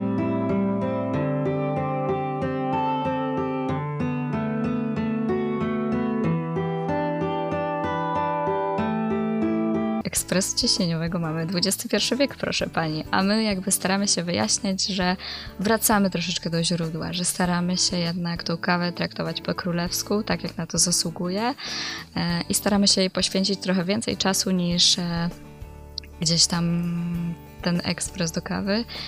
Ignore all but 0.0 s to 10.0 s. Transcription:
0, 0, Header, 1, 2, 480
1, 0, Start_track
1, 0, Key_signature, 1, "minor"
1, 0, Tempo, 638298
1, 849, Time_signature, 4, 2, 24, 8
1, 7528, End_track
2, 0, Start_track
2, 0, Title_t, "Steel-string acoustic guitar"
2, 0, Program_c, 0, 25
2, 0, Note_on_c, 0, 45, 75
2, 0, Note_on_c, 0, 55, 70
2, 0, Note_on_c, 0, 60, 60
2, 0, Note_on_c, 0, 67, 67
2, 134, Note_on_c, 0, 64, 69
2, 367, Note_off_c, 0, 55, 0
2, 370, Note_on_c, 0, 55, 59
2, 608, Note_off_c, 0, 60, 0
2, 611, Note_on_c, 0, 60, 59
2, 847, Note_off_c, 0, 67, 0
2, 851, Note_off_c, 0, 45, 0
2, 853, Note_on_c, 0, 50, 74
2, 900, Note_off_c, 0, 64, 0
2, 1093, Note_on_c, 0, 67, 60
2, 1322, Note_off_c, 0, 60, 0
2, 1325, Note_on_c, 0, 60, 60
2, 1560, Note_off_c, 0, 67, 0
2, 1569, Note_on_c, 0, 67, 57
2, 1807, Note_off_c, 0, 60, 0
2, 1816, Note_on_c, 0, 60, 66
2, 2049, Note_on_c, 0, 69, 66
2, 2072, Note_off_c, 0, 55, 0
2, 2283, Note_off_c, 0, 60, 0
2, 2292, Note_on_c, 0, 60, 58
2, 2526, Note_off_c, 0, 67, 0
2, 2535, Note_on_c, 0, 67, 57
2, 2768, Note_off_c, 0, 50, 0
2, 2771, Note_on_c, 0, 50, 79
2, 2819, Note_off_c, 0, 60, 0
2, 2821, Note_off_c, 0, 67, 0
2, 3006, Note_on_c, 0, 59, 59
2, 3029, Note_off_c, 0, 69, 0
2, 3254, Note_on_c, 0, 57, 59
2, 3486, Note_off_c, 0, 59, 0
2, 3489, Note_on_c, 0, 59, 60
2, 3723, Note_off_c, 0, 57, 0
2, 3732, Note_on_c, 0, 57, 62
2, 3975, Note_on_c, 0, 66, 69
2, 4206, Note_off_c, 0, 57, 0
2, 4215, Note_on_c, 0, 57, 57
2, 4448, Note_off_c, 0, 59, 0
2, 4451, Note_on_c, 0, 59, 56
2, 4687, Note_off_c, 0, 50, 0
2, 4690, Note_on_c, 0, 52, 73
2, 4741, Note_off_c, 0, 57, 0
2, 4741, Note_off_c, 0, 66, 0
2, 4932, Note_on_c, 0, 67, 55
2, 5174, Note_off_c, 0, 59, 0
2, 5177, Note_on_c, 0, 62, 60
2, 5418, Note_off_c, 0, 67, 0
2, 5421, Note_on_c, 0, 67, 58
2, 5641, Note_off_c, 0, 62, 0
2, 5650, Note_on_c, 0, 62, 59
2, 5893, Note_on_c, 0, 71, 69
2, 6121, Note_off_c, 0, 62, 0
2, 6130, Note_on_c, 0, 62, 58
2, 6363, Note_off_c, 0, 67, 0
2, 6366, Note_on_c, 0, 67, 56
2, 6602, Note_on_c, 0, 57, 73
2, 6658, Note_off_c, 0, 62, 0
2, 6660, Note_off_c, 0, 71, 0
2, 6842, Note_off_c, 0, 67, 0
2, 6845, Note_on_c, 0, 67, 53
2, 7082, Note_on_c, 0, 64, 58
2, 7322, Note_off_c, 0, 52, 0
2, 7323, Note_off_c, 0, 67, 0
2, 7326, Note_on_c, 0, 67, 60
2, 7528, Note_off_c, 0, 57, 0
2, 7528, Note_off_c, 0, 64, 0
2, 7528, Note_off_c, 0, 67, 0
2, 7528, End_track
0, 0, End_of_file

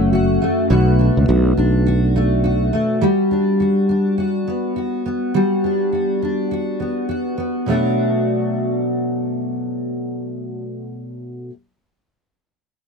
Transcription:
0, 0, Header, 1, 3, 480
1, 0, Start_track
1, 0, Key_signature, 2, "minor"
1, 0, Tempo, 580833
1, 582, Time_signature, 4, 2, 24, 8
1, 10640, End_track
2, 0, Start_track
2, 0, Title_t, "Steel-string acoustic guitar"
2, 0, Program_c, 0, 25
2, 0, Note_on_c, 0, 42, 77
2, 0, Note_on_c, 0, 57, 54
2, 0, Note_on_c, 0, 61, 54
2, 0, Note_on_c, 0, 66, 61
2, 103, Note_off_c, 0, 66, 0
2, 106, Note_on_c, 0, 66, 59
2, 341, Note_off_c, 0, 57, 0
2, 344, Note_on_c, 0, 57, 51
2, 578, Note_on_c, 0, 47, 70
2, 580, Note_off_c, 0, 66, 0
2, 584, Note_on_c, 0, 66, 61
2, 585, Note_off_c, 0, 42, 0
2, 640, Note_off_c, 0, 61, 0
2, 819, Note_on_c, 0, 62, 49
2, 1057, Note_off_c, 0, 66, 0
2, 1061, Note_on_c, 0, 66, 57
2, 1297, Note_off_c, 0, 62, 0
2, 1300, Note_on_c, 0, 62, 53
2, 1537, Note_off_c, 0, 66, 0
2, 1541, Note_on_c, 0, 66, 60
2, 1780, Note_off_c, 0, 57, 0
2, 1784, Note_on_c, 0, 57, 53
2, 2012, Note_off_c, 0, 66, 0
2, 2015, Note_on_c, 0, 66, 58
2, 2246, Note_off_c, 0, 57, 0
2, 2256, Note_on_c, 0, 57, 49
2, 2490, Note_on_c, 0, 55, 70
2, 2494, Note_off_c, 0, 66, 0
2, 2498, Note_on_c, 0, 66, 61
2, 2500, Note_off_c, 0, 47, 0
2, 2556, Note_off_c, 0, 57, 0
2, 2732, Note_off_c, 0, 62, 0
2, 2736, Note_on_c, 0, 62, 47
2, 2971, Note_off_c, 0, 66, 0
2, 2975, Note_on_c, 0, 66, 59
2, 3211, Note_off_c, 0, 62, 0
2, 3214, Note_on_c, 0, 62, 51
2, 3450, Note_off_c, 0, 66, 0
2, 3453, Note_on_c, 0, 66, 56
2, 3698, Note_on_c, 0, 59, 48
2, 3930, Note_off_c, 0, 66, 0
2, 3933, Note_on_c, 0, 66, 53
2, 4175, Note_off_c, 0, 59, 0
2, 4178, Note_on_c, 0, 59, 47
2, 4406, Note_off_c, 0, 55, 0
2, 4416, Note_on_c, 0, 55, 67
2, 4417, Note_off_c, 0, 66, 0
2, 4420, Note_on_c, 0, 66, 59
2, 4657, Note_off_c, 0, 62, 0
2, 4661, Note_on_c, 0, 62, 47
2, 4893, Note_off_c, 0, 66, 0
2, 4896, Note_on_c, 0, 66, 52
2, 5140, Note_off_c, 0, 62, 0
2, 5143, Note_on_c, 0, 62, 47
2, 5378, Note_off_c, 0, 66, 0
2, 5381, Note_on_c, 0, 66, 51
2, 5615, Note_off_c, 0, 59, 0
2, 5618, Note_on_c, 0, 59, 46
2, 5853, Note_off_c, 0, 66, 0
2, 5857, Note_on_c, 0, 66, 52
2, 6092, Note_off_c, 0, 59, 0
2, 6095, Note_on_c, 0, 59, 44
2, 6331, Note_on_c, 0, 47, 63
2, 6340, Note_off_c, 0, 55, 0
2, 6343, Note_on_c, 0, 54, 68
2, 6349, Note_off_c, 0, 59, 0
2, 6353, Note_on_c, 0, 57, 63
2, 6359, Note_off_c, 0, 62, 0
2, 6362, Note_on_c, 0, 62, 67
2, 6370, Note_off_c, 0, 66, 0
2, 6373, Note_on_c, 0, 66, 75
2, 9499, Note_off_c, 0, 47, 0
2, 9505, Note_off_c, 0, 54, 0
2, 9510, Note_off_c, 0, 57, 0
2, 9515, Note_off_c, 0, 62, 0
2, 9520, Note_off_c, 0, 66, 0
2, 10640, End_track
3, 0, Start_track
3, 0, Title_t, "Fretless electric bass"
3, 0, Program_c, 1, 35
3, 0, Note_on_c, 1, 30, 76
3, 310, Note_off_c, 1, 30, 0
3, 581, Note_on_c, 1, 35, 84
3, 896, Note_off_c, 1, 35, 0
3, 969, Note_on_c, 1, 37, 66
3, 1046, Note_off_c, 1, 37, 0
3, 1065, Note_on_c, 1, 35, 86
3, 1260, Note_off_c, 1, 35, 0
3, 1308, Note_on_c, 1, 35, 71
3, 2232, Note_off_c, 1, 35, 0
3, 10640, End_track
0, 0, End_of_file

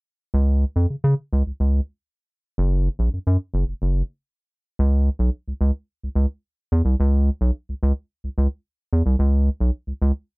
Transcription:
0, 0, Header, 1, 2, 480
1, 0, Start_track
1, 0, Tempo, 555556
1, 303, Time_signature, 4, 2, 24, 8
1, 4142, Tempo, 549954
1, 9013, End_track
2, 0, Start_track
2, 0, Title_t, "Analog synth bass"
2, 0, Program_c, 0, 38
2, 292, Note_on_c, 0, 37, 99
2, 560, Note_off_c, 0, 37, 0
2, 656, Note_on_c, 0, 41, 87
2, 747, Note_off_c, 0, 41, 0
2, 779, Note_on_c, 0, 49, 47
2, 828, Note_off_c, 0, 49, 0
2, 898, Note_on_c, 0, 49, 93
2, 989, Note_off_c, 0, 49, 0
2, 1146, Note_on_c, 0, 37, 91
2, 1234, Note_off_c, 0, 37, 0
2, 1266, Note_on_c, 0, 37, 44
2, 1314, Note_off_c, 0, 37, 0
2, 1383, Note_on_c, 0, 37, 81
2, 1560, Note_off_c, 0, 37, 0
2, 2230, Note_on_c, 0, 30, 112
2, 2492, Note_off_c, 0, 30, 0
2, 2583, Note_on_c, 0, 34, 81
2, 2672, Note_off_c, 0, 34, 0
2, 2707, Note_on_c, 0, 42, 52
2, 2755, Note_off_c, 0, 42, 0
2, 2824, Note_on_c, 0, 42, 90
2, 2912, Note_off_c, 0, 42, 0
2, 3055, Note_on_c, 0, 30, 93
2, 3147, Note_off_c, 0, 30, 0
2, 3178, Note_on_c, 0, 30, 43
2, 3228, Note_off_c, 0, 30, 0
2, 3299, Note_on_c, 0, 30, 85
2, 3476, Note_off_c, 0, 30, 0
2, 4140, Note_on_c, 0, 37, 111
2, 4405, Note_off_c, 0, 37, 0
2, 4490, Note_on_c, 0, 35, 90
2, 4583, Note_off_c, 0, 35, 0
2, 4737, Note_on_c, 0, 37, 55
2, 4787, Note_off_c, 0, 37, 0
2, 4852, Note_on_c, 0, 37, 100
2, 4944, Note_off_c, 0, 37, 0
2, 5225, Note_on_c, 0, 37, 51
2, 5273, Note_off_c, 0, 37, 0
2, 5330, Note_on_c, 0, 37, 97
2, 5423, Note_off_c, 0, 37, 0
2, 5823, Note_on_c, 0, 40, 106
2, 5912, Note_off_c, 0, 40, 0
2, 5936, Note_on_c, 0, 36, 89
2, 6027, Note_off_c, 0, 36, 0
2, 6066, Note_on_c, 0, 37, 114
2, 6328, Note_off_c, 0, 37, 0
2, 6425, Note_on_c, 0, 35, 104
2, 6513, Note_off_c, 0, 35, 0
2, 6671, Note_on_c, 0, 37, 51
2, 6717, Note_off_c, 0, 37, 0
2, 6789, Note_on_c, 0, 37, 108
2, 6875, Note_off_c, 0, 37, 0
2, 7149, Note_on_c, 0, 37, 51
2, 7196, Note_off_c, 0, 37, 0
2, 7269, Note_on_c, 0, 37, 101
2, 7355, Note_off_c, 0, 37, 0
2, 7749, Note_on_c, 0, 40, 98
2, 7835, Note_off_c, 0, 40, 0
2, 7864, Note_on_c, 0, 36, 94
2, 7952, Note_off_c, 0, 36, 0
2, 7981, Note_on_c, 0, 37, 108
2, 8245, Note_off_c, 0, 37, 0
2, 8341, Note_on_c, 0, 35, 92
2, 8430, Note_off_c, 0, 35, 0
2, 8575, Note_on_c, 0, 37, 55
2, 8625, Note_off_c, 0, 37, 0
2, 8700, Note_on_c, 0, 37, 107
2, 8789, Note_off_c, 0, 37, 0
2, 9013, End_track
0, 0, End_of_file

